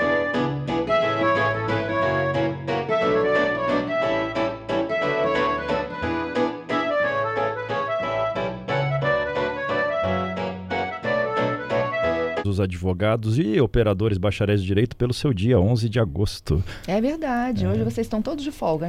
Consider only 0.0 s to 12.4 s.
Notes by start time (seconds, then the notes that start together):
Already playing: G#4 D5
0.00 E1 E3 B3 D4 G#4 B4
0.33 C#2 E3 B3 D4 G#4 B4
0.66 B1 E3 B3 D4 G#4 B4
0.87 G#4 E5
1.00 A1 C#3 E3 G#3 A3 C#4 E4 G#4 A4
1.21 E4 C#5
1.34 A1 C#3 E3 G#3 A3 C#4 E4 G#4 A4
1.54 C#4 A4
1.67 G#1 C#3 E3 G#3 A3 C#4 E4 G#4 A4 B4
1.88 E4 C#5
2.00 F#1 C#3 E3 F#3 A#3 C#4 E4 F#4 A#4
2.34 C#3 E3 F#3 A#3 C#4 E4 F#4 A#4
2.67 C#3 E3 F#3 A#3 C#4 E4 F#4 A#4
2.89 A4 E5
3.01 B1 B2 F#3 A3 D4 F#4 B4
3.12 E4 C#5
3.20 F#4 D5
3.35 B2 F#3 A3 D4 F#4 B4
3.55 E4 C#5
3.67 B2 F#3 A3 D4 F#4 B4 D5
3.87 G4 E5
4.01 A1 E3 G3 C#4 E4 A4
4.35 E3 G3 C#4 E4 A4
4.69 E3 G3 C#4 E4 A4
4.89 A4 E5
5.01 D2 D3 F#3 A3 B3 D4 F#4 B4
5.24 E4 C#5
5.34 D3 F#3 A3 B3 D4 F#4 B4
5.58 D4 B4
5.68 D3 F#3 A3 B3 D4 F#4 B4
5.73 A4
5.90 D4 B4
6.01 E2 E3 B3 D4 G#4 B4
6.35 E3 B3 D4 G#4 B4
6.69 E3 B3 D4 G#4 B4 E5
6.90 D5
7.00 A1 C#3 E3 C#5
7.04 A3 C#4 G#4
7.23 A4
7.36 C#3 E3 A3 C#4 G#4
7.56 B4
7.69 C#3 E3 A3 C#4 G#4 C#5
7.88 E5
8.00 A1 E3 G3 C#4 E4 A4
8.34 B1 E3 G3 C#4 E4 A4
8.68 C#2 E3 G3 C#4 E4 A4 F#5
8.90 E5
9.01 D2 D3 F#3 A3 D4 F#4 B4 D5
9.25 B4
9.35 D2 D3 F#3 A3 D4 F#4 B4
9.55 C#5
9.68 E2 D3 F#3 A3 D4 F#4 B4 D5
9.89 E5
10.02 F#2 C#3 E3 A#3 C#4 F#4
10.36 C#3 E3 A#3 C#4 F#4
10.69 C#3 E3 A#3 C#4 F#4 F#5
10.91 E5
11.02 B1 B2 F#3 A3 D4 F#4 B4 D5
11.25 A4
11.36 B2 F#3 A3 D4 F#4 B4
11.59 B4
11.70 B2 F#3 A3 D4 F#4 B4 C#5
11.92 E5
12.02 E2 E3 B3 D4 G#4 B4
12.36 E3 B3 D4 G#4 B4